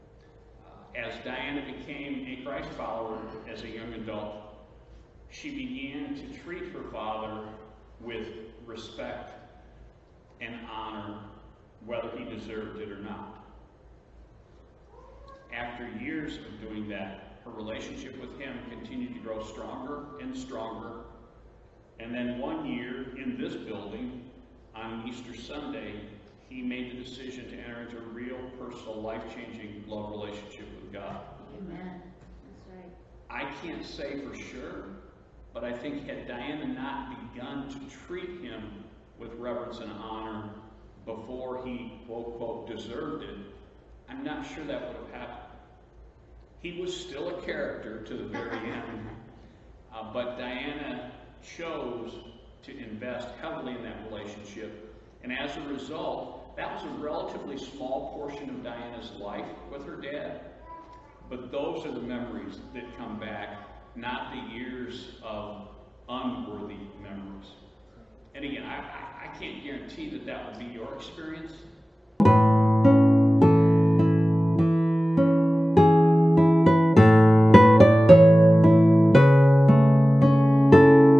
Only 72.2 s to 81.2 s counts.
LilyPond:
\new Staff \with { instrumentName = "Nylon-string guitar" } { \time 4/4 \key a \major \tempo 4 = 52 << { b'4 a'2 gis'8. b'16 | a'8 b'16 d''16 cis''4 b'4. a'8 | } \\ { a,8 cis'8 e8 e'8 e8 cis'8 e8 e'8 | a,8 a8 e8 e'8 cis8 a8 cis'8 e'8 | } >> }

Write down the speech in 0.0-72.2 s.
Uh, as Diana became a Christ follower as a young adult, she began to treat her father with respect and honor, whether he deserved it or not. After years of doing that, her relationship with him continued to grow stronger and stronger. And then one year in this building, on Easter Sunday, he made the decision to enter into a real, personal, life-changing love relationship with God. Amen. That's right. I can't say for sure, but I think had Diana not begun to treat him with reverence and honor before he, quote, quote, deserved it, I'm not sure that would have happened. He was still a character to the very end, uh, but Diana chose to invest heavily in that relationship. And as a result, that was a relatively small portion of Diana's life with her dad. But those are the memories that come back, not the years of unworthy memories. And again, I, I, can't guarantee that that will be your experience,